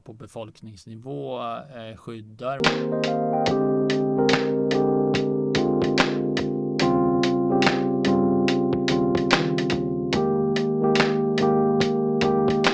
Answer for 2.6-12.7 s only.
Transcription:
Already playing: D#3 A#3 C4 G4 A#4
2.64 C5, finger snap, snare, closed hi-hat
2.92 C5 D#5
3.04 closed hi-hat
3.08 F5
3.33 D#5 G5
3.46 D3 G#3 C4, kick, closed hi-hat
3.51 G4
3.90 closed hi-hat
4.16 D3 G#3 C4 A#4
4.29 closed hi-hat
4.33 finger snap, snare
4.71 D3 G#3 C4 G4, closed hi-hat
5.14 kick, closed hi-hat
5.55 D3 G#3 C4 F4, kick, closed hi-hat
5.82 kick, closed hi-hat
5.98 finger snap, snare, closed hi-hat
6.37 kick, closed hi-hat
6.79 D#2 C#3 G3 C4 F4, closed hi-hat
7.23 closed hi-hat
7.49 C#3 G3 C4 G4
7.62 closed hi-hat
7.66 finger snap, snare
8.05 G2 C#3 G3 C4 F4, closed hi-hat
8.48 closed hi-hat
8.73 muted fingered electric bass stroke, kick
8.88 D#2 C#3 G3 C4 F4, closed hi-hat
9.15 kick, closed hi-hat
9.31 D#3, finger snap, snare, closed hi-hat
9.58 closed hi-hat
9.70 D#2, kick, closed hi-hat
10.13 F1 D#3 G#3 A#3 G4, kick, closed hi-hat
10.56 closed hi-hat
10.81 D#3 G#3 A#3 G4
10.95 closed hi-hat
11.00 finger snap, snare
11.38 G#1 D#3 G#3 A#3, closed hi-hat
11.42 G4
11.80 kick, closed hi-hat
12.08 muted fingered electric bass stroke
12.21 F1 D#3 G#3 A#3 G4, kick, closed hi-hat
12.48 kick, closed hi-hat
12.64 finger snap, snare, closed hi-hat

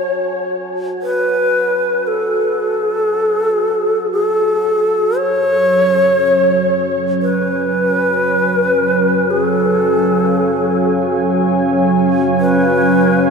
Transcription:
Already playing: F#4 C#5 G#5 A5
1.02 B4
2.07 A4
4.12 A4
5.18 F#3 C#5
5.64 C#4
7.22 B4 G#5
7.62 C#5
9.30 G#4
9.44 A4
9.72 F5
12.40 B4

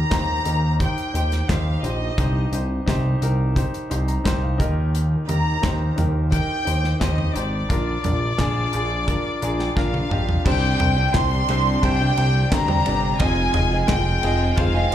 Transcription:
Already playing: A#2 D#4 G4 A#4 A#5
0.10 D#2 D#4 G4 C5, kick, snare, clap, closed hi-hat
0.45 D#2 D#4 G4 A#4, closed hi-hat
0.79 D#4 G4 C5 G5, kick, closed hi-hat
0.98 closed hi-hat
1.14 D#2 D#4 G4 C5, closed hi-hat
1.32 snare, closed hi-hat
1.49 D#2 D#4 G4 C5 F5, kick, snare, clap, closed hi-hat
1.83 A#1 D#4 G4 C5 D#5, closed hi-hat
2.18 C2 G2 D#4 G4 C5, kick, closed hi-hat
2.52 C2 D#4 G4 C5, closed hi-hat
2.86 C2 D#4 G4 C5, kick, snare, clap, closed hi-hat
3.22 C2 D#4 G4 A#4, closed hi-hat
3.56 D#4 G4 C5, kick, closed hi-hat
3.74 closed hi-hat
3.90 C2 D#4 G4 C5 C6, closed hi-hat
4.08 A#5, closed hi-hat
4.24 C2 D#4 G4 C5 G5, kick, snare, clap, closed hi-hat
4.43 F5
4.58 D#2 A#2 D#4 G4 A#4 D#5, kick, closed hi-hat
4.95 closed hi-hat
5.27 D#2 D#4 G4 A#4 A#5, closed hi-hat, floor tom
5.62 D#2 D#4 G4 C5, kick, snare, clap, closed hi-hat
5.96 D#2 D#4 G4 A#4, closed hi-hat, floor tom
6.31 D#4 G4 A#4 G5, kick, closed hi-hat
6.65 D#2 D#4 G4 C5, closed hi-hat
6.84 snare
7.00 D#2 D#4 G4 C5 D#5, kick, snare, clap, closed hi-hat
7.18 floor tom
7.34 G#1 D#4 G4 C5 D5, closed hi-hat
7.69 A#1 D4 F4 A#4, kick, closed hi-hat
8.04 A#1 D4 F4 A#4, closed hi-hat, floor tom
8.38 A#1 D4 F4 G#4, kick, snare, clap, closed hi-hat
8.72 A#1 D4 F4 G#4, closed hi-hat
9.07 D4 F4 A#4, kick, closed hi-hat
9.41 A#1 D4 F4 G#4 A#5, closed hi-hat
9.59 G5, snare
9.76 A#1 D4 F4 A#4 F5, kick, snare
9.94 high tom
10.10 A#1 D4 F4 G4 D#5, mid tom
10.29 floor tom
10.44 C2 G2 C3 D3 G3 C4 D4 G4 C5 G5, kick, crash
10.79 C2 D4 G4 C5, floor tom, ride
10.96 C4 D4 G4
11.14 C2 D4 G4 C5 C6, kick, snare, clap, ride
11.48 C2 C3 G3 C4 D4 G4 C5, ride
11.82 C2 D4 G4 C5 G5, kick, ride
12.00 C4 D4 G4
12.17 C2 D4 G4 C5, ride
12.51 D2 D4 G4 C5 A#5, kick, snare, clap, ride
12.68 C3 G3 C4 D4 G4, floor tom
12.85 G1 D4 G4 D5, ride
13.19 F1 C3 F3 G#3 C4 D#4 F4 G#4 D#5 G#5, kick, ride
13.53 F1 F4 G#4 D#5, floor tom, ride
13.71 C4 D#4 G#4
13.87 F1 F4 G#4 D#5 G5, kick, snare, clap, ride
14.22 F1 F3 C4 D#4 F4 G#4 D#5, ride
14.56 F1 F4 G#4 C5 F5, kick, ride
14.75 C4 D#4 G#4
14.91 F4

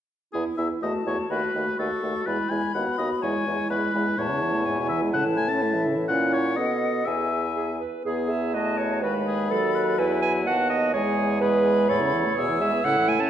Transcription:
0.33 E2 B3 E4 G#4
0.57 E2 B3 E4 E5
0.81 E2 A3 F#4 D#5 A5
1.05 E2 A3 F#4 C#5
1.30 D#2 A3 F#4 B4 B5
1.54 D#2 A3 F#4
1.78 D#2 A3 F#4 A4 C#6
2.02 D#2 A3 F#4
2.26 E2 G#3 E4 B4 B5
2.50 E2 G#3 E4 G#5
2.74 D#2 B3 F#4 F#5
2.98 D#2 B3 F#4 D#5
3.22 E2 G#3 E4 C#5 G#5
3.46 E2 G#3 E4
3.70 E2 G#3 E4 B4 B5
3.94 E2 G#3 E4
4.18 E2 A2 E4 C#5 A5
4.30 C#3
4.42 E3
4.54 A3
4.66 G#2 G#5
4.77 B2
4.89 E3 E5
5.03 G#3
5.13 A2 C#3 F#5 A5
5.26 E3
5.37 A3 G#5
5.48 C#4 A5
5.62 A3 E5
5.74 E3
5.86 C#3
5.97 E3
6.08 A#2 C#4 E4 F#5
6.33 C#5
6.56 B2 B3 A4 D#5
7.05 E2 B3 G#4 E5 G#5
7.55 G#4
7.80 B4
8.05 E2 B3 G#4
8.29 E5
8.54 A3 F#4 D#5 A5
8.78 C#5
9.02 D#2 G#3 F#4 B4 B5
9.27 G#4
9.50 F#3 A4
9.75 B4
9.98 E2 E4 B4 G#5
10.22 G#5
10.46 D#2 B3 F#4 F#5 A5
10.70 D#5
10.93 E2 G#3 G#4 C#5 G#5
11.41 G#3 G#4 B4 B5
11.89 E2 A2 A4 C#5
12.01 C#3
12.13 E3
12.25 A3
12.36 E2 B2 G#4 E6
12.49 E3
12.61 G#3 E5
12.73 B3
12.84 A2 C#3 E4 F#5
12.97 E3
13.08 A3 G#5
13.20 C#4 A5

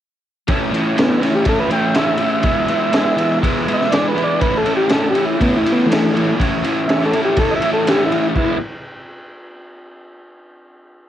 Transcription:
0.47 A2 E3 A3 C#4 E4, kick, ride
0.71 A2 E3 A3 C#4 E4, ride
0.96 A2 E3 A3 B3 C#4 E4, snare, ride
1.20 A2 E3 A3 C#4 E4, snare, ride
1.25 E4
1.35 G4
1.45 A2 E3 A3 C#4 E4 A4, kick, ride
1.60 B4
1.69 A2 E3 A3 C#4 E4 G5, ride
1.95 A2 E3 A3 C#4 E4 E5, snare, ride
2.18 A2 E3 A3 C#4, ride
2.23 E4
2.43 E3 G#3 B3 E4, kick, ride
2.68 E3 G#3 B3 E4, ride
2.92 E3 G#3 B3 E4, snare, ride
3.17 E3 G#3 B3 E4, ride
3.41 E3 G#3 B3 E4, kick, ride
3.67 E3 G#3 B3 E4, ride
3.74 D#5
3.78 E5, snare
3.91 E3 G#3 B3 E4 D5, snare, ride
4.08 B4
4.15 E3 G#3 B3 E4, ride
4.24 D5
4.40 A2 E3 A3 C#4 E4 B4, kick, ride
4.57 A4
4.64 A2 E3 A3 C#4 E4, ride
4.77 G4
4.89 A2 E3 A3 C#4 E4 A4, snare, ride
5.10 G4
5.15 A2 E3 A3 C#4 E4, ride
5.25 E4
5.40 A2 E3 A3 B3 C#4 E4, kick, ride
5.56 E4
5.65 A2 E3 A3 C#4 E4, ride
5.72 B3
5.86 E3 A3
5.90 A2 E3 A3 C#4 E4, snare, ride
6.14 A2 E3 A3 C#4 E4, ride
6.38 A2 E3 A3 C#4 E4, kick, ride
6.63 A2 E3 A3 C#4 E4, ride
6.88 A2 E3 A3 C#4 E4 E5, snare, ride
7.06 A4
7.12 A2 E3 A3 C#4 E4, ride
7.25 G4
7.37 A2 E3 A3 C#4 A4, kick, ride
7.41 E4
7.51 D#5
7.56 E5
7.61 A2 E3 A3 C#4 E4, ride
7.73 A4
7.87 A2 E3 A3 C#4 E4 G4, snare, ride
8.06 E4
8.12 A2 E3 A3 C#4 E4, ride
8.36 E3 G#3 B3 E4, kick, crash

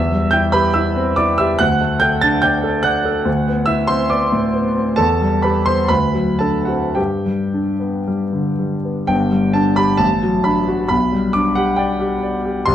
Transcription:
Already playing: E2 E5 E6
0.12 G3
0.31 E4 G5 G6
0.52 G4 B4 B5
0.74 E4 E5 E6
0.96 C4
1.16 E4 D5 D6
1.38 G4 E5 E6
1.59 D2 F#5 F#6
1.81 A3
2.00 A4 G5 G6
2.21 D4 A5 A6
2.42 D5 G5 G6
2.64 A4
2.83 D5 F#5 F#6
3.05 A4
3.25 D2
3.47 B3
3.66 E4 E5 E6
3.87 C4 C5 C6
4.10 B3 D5 D6
4.32 A2
4.54 B3
4.76 C4
4.96 E2 A4 A5
5.21 G3
5.42 G4 B4 B5
5.66 B3 C5 C6
5.88 D2 B4 B5
6.14 F#3
6.39 D4 A4 A5
6.65 C4 F#4 F#5
6.95 G2 G4 G5
7.25 G3
7.54 D4
7.80 B3
8.07 G3
8.33 D3
8.59 G3
8.84 B3
9.07 G1 G2 G5
9.31 G3
9.53 D4 A5
9.76 G4 B5
9.97 A1 A5
10.23 F#3
10.44 D4 B5
10.68 F#4
10.88 B1 B5
11.12 G3
11.33 D4 D6
11.55 G4 F#5
11.76 D5 G5
12.00 G4
12.23 D5
12.45 G4
12.66 C2 C6

